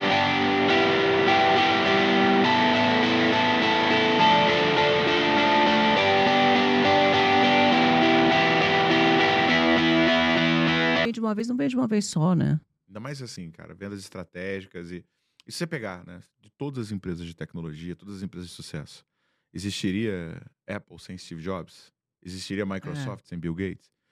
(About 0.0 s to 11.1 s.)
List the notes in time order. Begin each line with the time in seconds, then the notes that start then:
Already playing: G4
0.10 B3 D4 G4
0.68 G3 B3 E4 G4
1.27 G3 B3 E4 G4
1.56 G3 B3 E4 G4
1.85 G3 B3 E4 G4
2.44 B3 E4 A4
2.74 B3 E4 A4
3.03 B3 E4 A4
3.32 B3 E4 A4
3.61 B3 E4 A4
3.90 B3 E4 A4
4.19 F3 A3 D4 A4
4.47 F3 A3 D4 A4
4.76 F3 A3 D4 A4
5.06 F3 A3 D4 A4
5.37 F3 A3 D4 A4
5.66 F3 A3 D4 A4
5.96 B3 D4 G4
6.26 B3 D4 G4
6.55 B3 D4 G4
6.84 B3 D4 G4
7.13 B3 D4 G4
7.43 B3 D4 G4
7.72 E3 B3 E4 G4
8.01 E3 B3 E4 G4
8.30 E3 B3 E4 G4
8.60 E3 B3 E4 G4
8.90 E3 B3 E4 G4
9.19 E3 B3 E4 G4
9.48 E3 B3 E4
9.77 E3 B3 E4
10.07 E3 B3 E4
10.37 E3 B3 E4
10.67 E3 B3 E4
10.95 E3 B3 E4